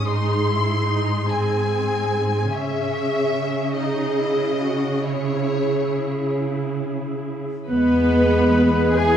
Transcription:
Already playing: G#2
0.08 D#4 G#4 C6
0.48 E4
0.88 D#4
1.29 C4 G#4 G#5
2.51 C#3 C#4 G#4 E5
3.76 D#4 D#5
4.19 E4
4.62 F#4
5.04 E4 G#4 C#5
7.68 E2 G#3 B3 G#4 B4
8.98 E4 G#4 G#5

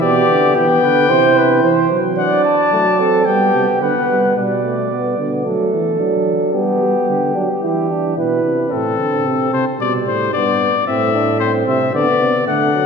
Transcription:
0.01 B2 B3 G4 D5
0.29 D3
0.55 E3 G5
0.83 D3 B4
1.09 C3 E4 C5
1.37 B4
1.63 E3 C5
1.91 F#3
2.18 D4 D5 F#5
2.45 A5
2.73 F#3 A3
2.99 C4 A4
3.25 G3 B3 G4 G5
3.55 C3
3.81 D3 B3 B4 F#5
4.09 G3
4.36 B2 G3 D5
4.64 A3
4.91 B3
5.18 D3 B3
5.45 F#3 A3 A4
5.74 E3
5.99 F#3 D4
6.54 G3 B3 G4
6.82 G3
7.09 D3
7.35 F#3 D4
7.62 E3 E4 G4
7.90 D4
8.17 B2 E4 B4
8.45 C3
8.71 A2 C4 A4
9.00 D3
9.27 C3
9.53 C3 C5
9.80 B2 G3 D5
10.06 A2 C5
10.33 G2 B3 D5
10.87 A2 C4 E5
11.14 D4
11.40 C4 C5
11.68 C3 E5
11.94 D3 B3 D5
12.21 C3
12.47 D3 A3 F#5
12.74 F#3

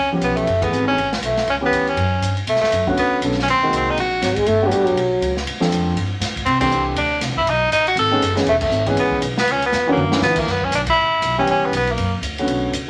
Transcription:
Already playing: C#2 C#4
0.12 F3 B3 C#4 G4
0.20 B1 B3, hi-hat pedal, ride
0.36 A3, ride
0.47 F#1, ride
0.61 E3 A3 B3 G#4, kick, ride
0.71 G#1, hi-hat pedal
0.87 C#4
0.96 A1, ride
1.13 snare, ride
1.21 B1, hi-hat pedal, ride
1.25 A3
1.37 snare, ride
1.47 C#2 C#4, ride
1.61 E3 B3 C#4 G4
1.66 B3
1.72 D2, hi-hat pedal, ride
1.87 C#4, ride
1.96 F#2, ride
2.21 G2, hi-hat pedal, ride
2.37 ride
2.47 B2 A3, ride
2.56 snare
2.61 A3, muted upright bass stroke, snare
2.71 F#2, hi-hat pedal, ride
2.87 D3 A3 B3 C#4 F#4, kick
2.97 D2 B3, ride
3.21 B1 D3 A3 B3 C#4 A4, hi-hat pedal, ride
3.32 snare
3.39 C#4, snare
3.47 D#2 C4, ride
3.63 D#3 G#3 A#3 C4 F#4
3.71 C2, hi-hat pedal, ride
3.77 C4
3.90 D#4
3.96 A#1, ride
4.00 F#4
4.21 G#1 F#3, snare, hi-hat pedal, ride
4.36 G#3, kick, ride
4.46 G1 A3, ride
4.62 A3 B3 D4 F#4 G4
4.67 F#3
4.71 A1 G3, hi-hat pedal, ride
4.85 F#3, ride
4.95 B1, ride
5.21 C#2, hi-hat pedal, ride
5.37 snare
5.46 D2, ride
5.60 F3 A3 C4 D4 A4, snare
5.70 F2, hi-hat pedal, ride
5.94 G2, ride
6.20 A2, snare, hi-hat pedal, ride
6.36 kick, ride
6.46 C3 C4, ride
6.60 E3 A3 C4 D4 G4, kick, crash
6.70 C2, hi-hat pedal
6.95 D2 D4, ride
7.21 C2, snare, hi-hat pedal, ride
7.29 A1
7.36 G1 E4, kick
7.46 B1 D#4, ride
7.71 A1 D#4, hi-hat pedal, ride
7.87 F#4, ride
7.96 G#1 A4, ride
8.11 D#3 A3 B3 C#4 G#4
8.22 F#1, hi-hat pedal, ride
8.35 E3 G#3 B3 C#4 G#4, snare, ride
8.46 E1 A3, ride
8.61 A3, kick, crash
8.69 G#1, hi-hat pedal
8.86 E3 G#3 B3 C#4 G#4, kick, ride
8.95 A1, ride
8.99 B3
9.11 kick
9.20 B1, hi-hat pedal, ride
9.38 B3, snare
9.47 C#2, ride
9.52 C#4
9.62 B3, ride
9.72 E2, snare, hi-hat pedal
9.87 E3 A#3 C#4 D4 F#4
9.92 A#3
9.96 F#2, high tom
10.10 D3 E3 A#3 C#4 D4 E4, snare
10.21 A#2 F#3 B3, snare, hi-hat pedal
10.29 E3
10.36 A#3, kick, crash
10.46 F#2, snare
10.52 B3
10.62 C#4, kick
10.71 B1 D4, hi-hat pedal, ride
10.87 E4, kick, ride
10.96 A1
11.22 B1, hi-hat pedal, ride
11.38 E3 G3 B3 C#4 G4
11.47 C#2 C#4, ride
11.65 B3
11.72 B1, hi-hat pedal, ride
11.76 B3
11.87 ride
11.91 A#3
11.98 F#2, ride
12.21 D2, hi-hat pedal, ride
12.38 D3 A3 B3 C#4 F#4, ride
12.47 B1, ride
12.72 C#2, hi-hat pedal, ride

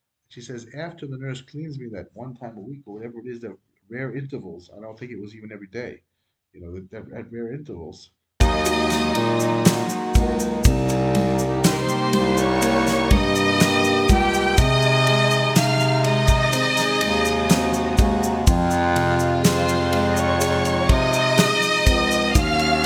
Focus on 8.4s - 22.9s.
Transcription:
Already playing: D#2 D#3 F#3 A#3 D#4 F#4 D#5 D#6
8.40 kick, shaker
8.65 G#3 F#4, ride, shaker
8.90 snare, ride, shaker
9.15 A#2 A#3, ride
9.40 shaker
9.65 F#4, snare, ride, shaker
9.89 shaker
10.14 C#2 A#3, kick, ride, shaker
10.40 shaker
10.64 C2 C3 G3 A#3 D#4 G4, kick, ride, shaker
10.89 ride, shaker
11.15 G3, ride
11.39 shaker
11.64 D#4 C5 C6, snare, ride, shaker
11.71 A#4
11.79 C5 C6
11.89 shaker
12.12 C2 G3, ride
12.37 C#5 C#6, shaker
12.62 A#3, ride, shaker
12.87 snare, shaker
13.11 G2 G3 D#5 D#6, kick, ride
13.35 shaker
13.54 F#4
13.60 A#3 G4, snare, ride, shaker
13.84 shaker
14.08 C#2 G3 G4 G5, kick, ride, shaker
14.34 shaker
14.57 C3 D#3 G#3 D#4 G#4 D#5 D#6, kick, ride, shaker
14.82 shaker
15.07 G#3, ride
15.31 shaker
15.56 C3 D#4 F5 F6, snare, ride, shaker
15.80 shaker
16.04 G#3 D#5 D#6, ride
16.27 kick, shaker
16.52 C4 G#4, ride, shaker
16.77 snare, ride, shaker
17.01 D#2 G#3, ride
17.25 shaker
17.50 C4 F#4, snare, ride, shaker
17.73 shaker
17.98 D#2 G#3, kick, ride, shaker
18.23 shaker
18.47 F2 F3 F4, kick, ride, shaker
18.71 shaker
18.96 C3, ride
19.19 shaker
19.43 F2 G#4 C5 C6, snare, ride, shaker
19.69 shaker
19.92 G#3, ride
20.11 D#5
20.17 C#5 C#6, shaker
20.40 D#4 G#4, ride, shaker
20.65 ride, shaker
20.89 C3 C4 D#5 D#6, kick, ride
21.13 shaker
21.37 G#4, snare, ride, shaker
21.62 shaker
21.85 C#2 C4, kick, ride, shaker
22.11 shaker
22.35 D#2 D#3 F#3 A#3 C#4 F#4 F5 F6, kick, ride, shaker
22.59 ride, shaker

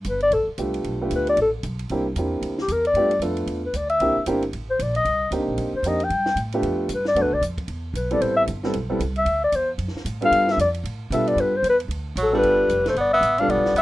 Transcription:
0.04 G1, hi-hat pedal, ride
0.09 B4
0.20 D5, ride
0.31 A1 A4, ride
0.47 muted upright bass stroke
0.58 C2 A3 B3 D4 F4 G4, hi-hat pedal, ride
0.74 ride
0.84 B1, ride
1.01 A3 B3 D4 F4 G4
1.11 D2, hi-hat pedal, ride
1.16 B4
1.27 D5, ride
1.37 A1, ride
1.42 A4
1.63 B1, hi-hat pedal, ride
1.79 ride
1.89 C2 A#3 C4 D4 E4 G4, ride
2.15 E2 A#3 C4 D4 E4 G4, hi-hat pedal, ride
2.41 D2, ride
2.58 G4, snare
2.68 E2 A#4, hi-hat pedal, ride
2.85 D5, ride
2.94 G2 A3 B3 D4 F4 G4, ride
3.11 ride
3.19 F2 A3 B3 D4 F4 A4, hi-hat pedal, ride
3.37 ride
3.46 E2, ride
3.66 B4
3.73 D2 D5, hi-hat pedal, ride
3.89 E5, ride
4.00 C2 A#3 C4 D4 E4 G4, ride
4.17 muted upright bass stroke
4.26 G1 A#3 C4 D4 E4 G4, hi-hat pedal, ride
4.42 ride
4.53 A1, ride
4.70 C5
4.79 A#1 D5, hi-hat pedal, ride
4.95 D#5, ride
5.05 C2, ride
5.31 D2 A#3 C4 D4 D#4 G4, hi-hat pedal, ride
5.40 C2
5.49 A#1
5.57 D#2, ride
5.73 C5, muted upright bass stroke
5.83 F2 A#3 C4 D4 D#4 G4, hi-hat pedal, ride
5.88 D#5
6.00 G5, ride
6.10 G2, ride
6.26 snare
6.36 A2, hi-hat pedal, ride
6.52 A3 B3 D4 F4 G4, ride
6.62 F2, ride
6.89 G2, hi-hat pedal, ride
6.95 B4
7.05 D5, snare
7.15 F#2 A3 B3 D4 F#4 A4, ride
7.22 D2 B4
7.33 B1 D5
7.41 F2, hi-hat pedal, ride
7.58 kick, ride
7.68 E2, ride
7.94 B1 B4, hi-hat pedal, ride
8.11 G3 B3 C4 E4 A4 D5, ride
8.21 A1 C5, ride
8.36 E5
8.47 G1, hi-hat pedal, ride
8.63 G3 B3 C4 E4 A4, snare
8.73 B1, ride
8.89 G3 B3 C4 E4 A4
8.99 C2, hi-hat pedal, ride
9.16 E5, ride
9.25 D2, ride
9.44 D5
9.52 E2 C5, hi-hat pedal, ride
9.78 F#2, ride
9.88 snare
9.95 muted upright bass stroke, snare
10.05 A2, hi-hat pedal, ride
10.21 G3 B3 D4 F4 A4, ride
10.25 F5
10.31 G2, ride
10.48 E5, snare
10.57 F2 D5, hi-hat pedal, ride
10.74 ride
10.84 A2, ride
11.10 B2 G3 B3 D4 F4 A4 E5, hi-hat pedal, ride
11.27 D5, ride
11.36 G2, ride
11.41 B4
11.57 C5
11.63 E2, hi-hat pedal, ride
11.69 B4
11.80 ride
11.88 D2, ride
12.16 A1 F#3, hi-hat pedal, ride
12.23 A4
12.33 G3 B3 D4 F4 A4
12.38 G1 B4
12.43 ride
12.69 F1, hi-hat pedal, ride
12.86 A3 C5, snare, ride
12.95 G1 B3, ride
13.00 D5
13.13 B3 E5
13.21 A1, hi-hat pedal, ride
13.38 G3 B3 D4 F4 A4 F5, ride
13.48 B1 B3 D5, ride
13.57 G1
13.65 F1, snare
13.74 D2 B3, hi-hat pedal, ride
13.78 E5

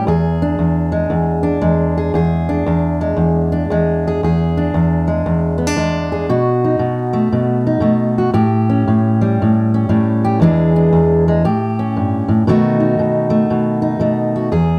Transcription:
0.07 E2 G#4
0.42 D4
0.59 E2
0.92 G#3
1.10 E2
1.43 D4
1.61 E2 G#3
1.97 G#4
2.14 E2 G#4
2.49 D4
2.66 E2
3.01 G#3
3.17 E2
3.52 D4
3.70 E2 G#3
4.07 G#4
4.23 E2 G#4
4.57 D4
4.74 E2
5.08 G#3
5.26 E2
5.58 B3
5.67 D4
5.76 E2 G#3
6.12 G#4
6.29 B2 F#4
6.64 D#4
6.79 B2
7.13 A3
7.32 B2
7.67 D#4
7.80 B2 A3
8.18 F#4
8.34 A2 G4
8.69 C#4
8.88 A2
9.21 G3
9.42 A2
9.74 C#4
9.89 A2 G3
10.24 G4
10.40 E2 E3 G#3 D4 G#4
10.76 D4
10.93 E2
11.28 G#3
11.45 A2 G4
11.79 C#4
11.96 G2
12.28 A2
12.47 B2 D#3 A3 D#4 F#4
12.80 D#4
12.99 B2
13.30 A3
13.50 B2
13.82 D#4
14.00 B2 A3
14.36 F#4
14.52 E2 G#4

